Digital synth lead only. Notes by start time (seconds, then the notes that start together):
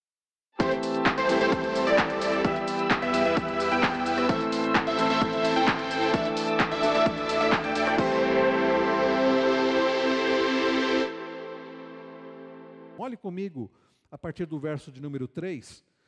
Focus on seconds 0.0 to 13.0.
0.60 C5
1.18 C5
1.41 C5
1.87 D5
2.44 E5
3.02 E5
3.25 E5
3.71 G5
4.29 E5
4.87 E5
5.10 E5
5.56 G5
6.14 E5
6.71 E5
6.95 E5
7.41 E5
7.64 G5
7.75 G5
7.98 C5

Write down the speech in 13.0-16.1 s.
Olhe comigo, a partir do verso de número 3.